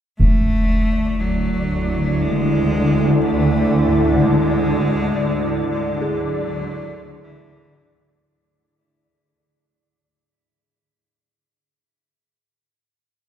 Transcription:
0.19 D2 D3 A3 E4 D5, concert bass drum
1.20 F#3
2.22 G#3
3.22 A3
3.84 G#2 D5
4.21 G#3
5.71 G#3
6.02 G#4
6.22 F#3
7.24 E3

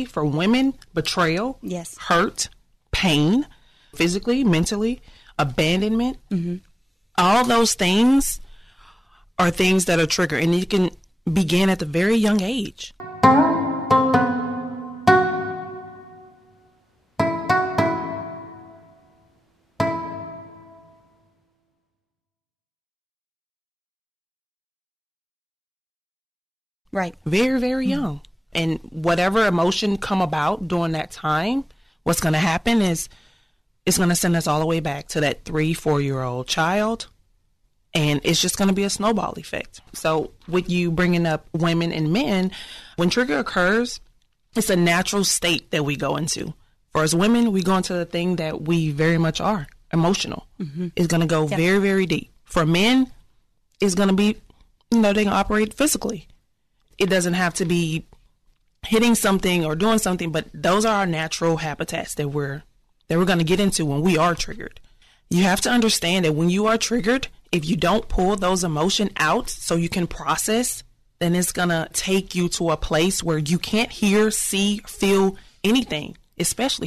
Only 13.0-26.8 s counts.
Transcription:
Already playing: F#4
13.23 E4
13.91 C4
14.14 B3
15.07 F#4
15.84 G4
16.00 F#4
16.26 G4
16.42 F#4
17.19 E4
17.49 F#4
17.78 E4
19.80 E4

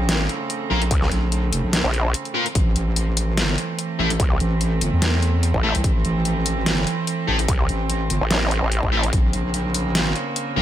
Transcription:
Already playing: A#1 C#3 A3 C4
0.04 A1
0.09 snare, closed hi-hat
0.29 closed hi-hat
0.50 closed hi-hat
0.70 A#1 A#3 F4 A#4
0.82 closed hi-hat
0.91 C#2, kick, closed hi-hat
1.02 snare
1.11 A#1, closed hi-hat
1.32 closed hi-hat
1.53 F1, open hi-hat
1.64 A#1
1.73 snare, closed hi-hat
1.84 A#1
1.94 closed hi-hat
2.14 closed hi-hat
2.25 closed hi-hat
2.35 A#3 F4 A#4
2.46 closed hi-hat
2.55 A1 E3 A3 C4, kick, closed hi-hat
2.76 A1, closed hi-hat
2.96 closed hi-hat
3.17 open hi-hat
3.33 G#1
3.37 snare, closed hi-hat
3.58 closed hi-hat
3.79 closed hi-hat
3.99 A1 A3 E4 A4
4.10 closed hi-hat
4.20 C2, kick, closed hi-hat
4.40 A1, closed hi-hat
4.61 closed hi-hat
4.81 G1, open hi-hat
4.93 E2
5.02 snare, closed hi-hat
5.22 closed hi-hat
5.43 closed hi-hat
5.54 A1, kick
5.63 A3 E4 A4
5.75 C2, closed hi-hat
5.84 A1, kick, closed hi-hat
6.05 A1, closed hi-hat
6.25 closed hi-hat
6.46 open hi-hat
6.62 G#1
6.66 snare, closed hi-hat
6.87 closed hi-hat
7.07 closed hi-hat
7.28 A1 A3 E4 A4
7.39 closed hi-hat
7.48 C2, kick, closed hi-hat
7.69 A1, closed hi-hat
7.90 closed hi-hat
8.10 G1, open hi-hat
8.21 A1
8.31 snare, closed hi-hat
8.51 closed hi-hat
8.62 A1
8.72 closed hi-hat
8.83 A1, kick
8.92 A3 E4 A4
9.03 closed hi-hat
9.13 A#1 C#3 A#3, kick, closed hi-hat
9.33 A#1, closed hi-hat
9.54 closed hi-hat
9.74 open hi-hat
9.90 A1
9.95 snare, closed hi-hat
10.16 closed hi-hat
10.36 closed hi-hat
10.56 A#1 A#3 F4 A#4

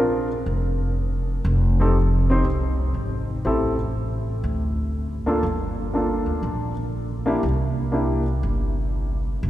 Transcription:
Already playing: A#1 C4 D4
0.00 F4 A#4
0.46 F1
1.45 F1
1.80 C4 D#4 G4 A4
2.30 C4 D#4 G4 C5
2.44 C2
2.94 G#1
3.45 A1 C4 E4 G4 A4
4.44 D2
5.26 A#3 D4 F4 A4, muted upright bass stroke
5.43 G1
5.94 A#3 D4 F4 A4
6.26 D2
6.43 A#1
7.26 A#3 D4 E4 G4
7.43 C2
7.92 A#3 D4 E4 G4
8.43 G1
9.43 F1

